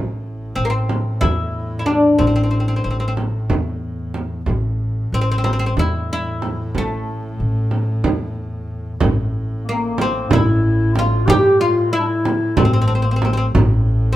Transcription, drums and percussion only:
0.89 frame drum
1.21 frame drum
1.86 frame drum
2.19 frame drum
3.17 frame drum
3.50 frame drum
4.14 frame drum
4.46 frame drum
5.45 frame drum
5.77 frame drum
6.42 frame drum
6.75 frame drum
7.71 frame drum
8.04 frame drum
9.00 frame drum, darbuka dum
9.34 darbuka ka
9.98 darbuka tek, frame drum
10.31 frame drum, darbuka dum
10.95 darbuka tek, frame drum
11.27 darbuka dum, frame drum
11.61 darbuka ka
12.25 darbuka tek, frame drum
12.57 frame drum, darbuka dum
13.22 darbuka tek, frame drum
13.55 darbuka dum, frame drum
13.88 darbuka ka

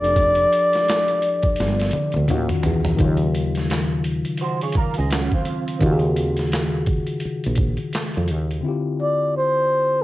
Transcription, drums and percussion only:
0.04 closed hi-hat
0.16 kick, closed hi-hat
0.35 closed hi-hat
0.53 closed hi-hat
0.73 snare, closed hi-hat
0.88 snare, clap, closed hi-hat
1.08 closed hi-hat
1.22 closed hi-hat
1.42 kick, closed hi-hat
1.56 closed hi-hat
1.60 snare
1.80 snare, closed hi-hat
1.91 closed hi-hat, high tom
2.12 closed hi-hat, high tom
2.28 closed hi-hat, mid tom
2.49 closed hi-hat, mid tom
2.63 closed hi-hat, floor tom
2.85 closed hi-hat, floor tom
2.98 kick, closed hi-hat
3.17 closed hi-hat
3.35 closed hi-hat
3.55 snare, closed hi-hat
3.70 snare, clap, closed hi-hat
4.04 closed hi-hat
4.25 closed hi-hat
4.37 closed hi-hat
4.61 closed hi-hat
4.72 kick, closed hi-hat
4.94 closed hi-hat
5.10 snare, clap, closed hi-hat
5.32 kick, closed hi-hat
5.45 closed hi-hat
5.68 closed hi-hat
5.80 kick, closed hi-hat
5.99 closed hi-hat
6.16 closed hi-hat
6.37 snare, closed hi-hat
6.52 snare, clap, closed hi-hat
6.86 kick, closed hi-hat
7.07 closed hi-hat
7.20 closed hi-hat
7.44 closed hi-hat
7.55 kick, closed hi-hat
7.77 closed hi-hat
7.93 snare, clap, closed hi-hat
8.14 closed hi-hat
8.28 closed hi-hat
8.51 closed hi-hat

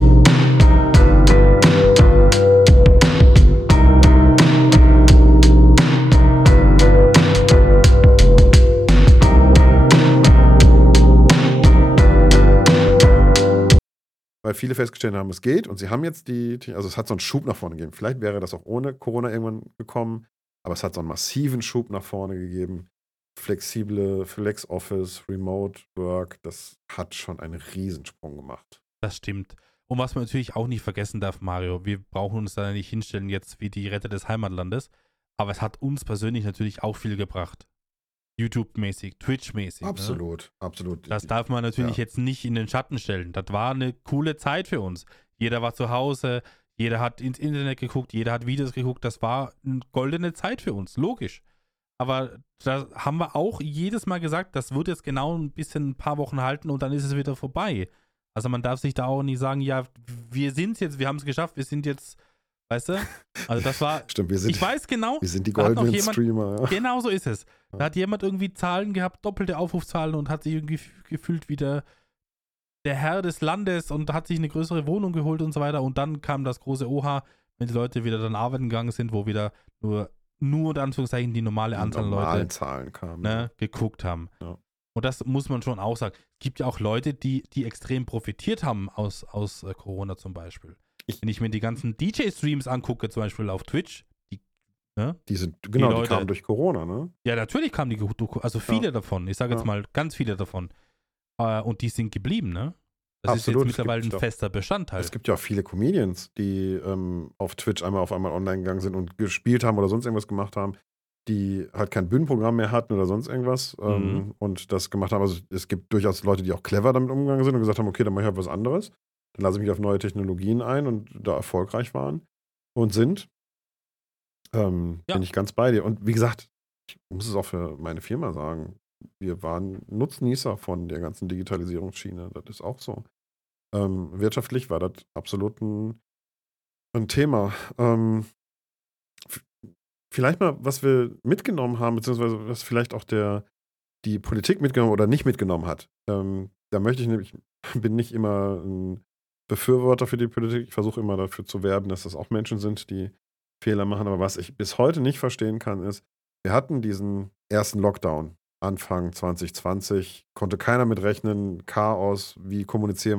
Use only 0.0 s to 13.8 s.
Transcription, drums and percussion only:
0.25 cross-stick, snare, closed hi-hat
0.60 kick, closed hi-hat
0.94 kick, closed hi-hat
1.27 closed hi-hat
1.62 cross-stick, snare, closed hi-hat
1.96 kick, closed hi-hat
2.32 closed hi-hat
2.67 kick, closed hi-hat
2.86 kick
3.01 cross-stick, snare, closed hi-hat
3.20 kick
3.36 kick, closed hi-hat
3.70 kick, closed hi-hat
4.03 kick, closed hi-hat
4.38 cross-stick, snare, closed hi-hat
4.72 kick, closed hi-hat
5.08 kick, closed hi-hat
5.43 closed hi-hat
5.78 cross-stick, snare, closed hi-hat
6.12 kick, closed hi-hat
6.46 kick, closed hi-hat
6.79 closed hi-hat
7.14 cross-stick, snare, closed hi-hat
7.35 closed hi-hat
7.49 kick, closed hi-hat
7.84 kick, closed hi-hat
8.04 kick
8.19 closed hi-hat
8.38 kick, closed hi-hat
8.53 kick, closed hi-hat
8.89 snare, closed hi-hat
9.07 kick, closed hi-hat
9.22 kick, closed hi-hat
9.55 kick, closed hi-hat
9.91 cross-stick, snare, closed hi-hat
10.24 kick, closed hi-hat
10.60 kick, closed hi-hat
10.95 closed hi-hat
11.30 cross-stick, snare, closed hi-hat
11.64 kick, closed hi-hat
11.98 kick, closed hi-hat
12.31 closed hi-hat
12.66 cross-stick, snare, closed hi-hat
13.00 kick, closed hi-hat
13.36 closed hi-hat
13.70 kick, closed hi-hat

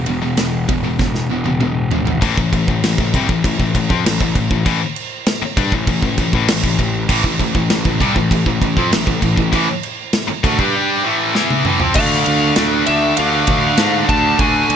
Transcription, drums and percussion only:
0.06 ride
0.37 snare, ride
0.69 kick, ride
0.99 kick, snare
1.15 snare
1.46 high tom
1.61 mid tom
1.91 floor tom
2.07 floor tom
2.22 kick, crash
2.38 kick
2.53 kick, crash
2.68 kick
2.84 snare, crash
2.98 kick
3.14 kick, crash
3.29 kick
3.44 kick, crash
3.60 kick
3.75 kick, crash
3.90 kick
4.06 snare, crash
4.21 kick
4.35 kick, crash
4.51 kick
4.66 kick, crash
4.96 crash
5.26 snare, crash
5.57 kick, crash
5.72 kick
5.87 kick, crash
6.02 kick
6.18 kick, crash
6.33 kick
6.48 snare, crash
6.64 kick
6.79 kick, crash
7.09 kick, crash
7.24 kick
7.40 kick, crash
7.55 kick
7.70 snare, crash
7.85 kick
8.01 kick, crash
8.16 kick
8.31 kick, crash
8.46 kick
8.62 kick, crash
8.77 kick
8.92 snare, crash
9.07 kick
9.22 kick, crash
9.37 kick
9.53 kick, crash
9.83 crash
10.13 snare, crash
10.44 kick, crash
10.59 kick
11.35 snare
11.50 high tom
11.65 mid tom
11.80 floor tom
11.94 kick, crash
12.26 ride
12.56 snare, ride
12.86 ride
13.17 ride
13.47 kick, ride
13.77 snare, ride
14.09 kick, ride
14.39 kick, ride
14.70 ride

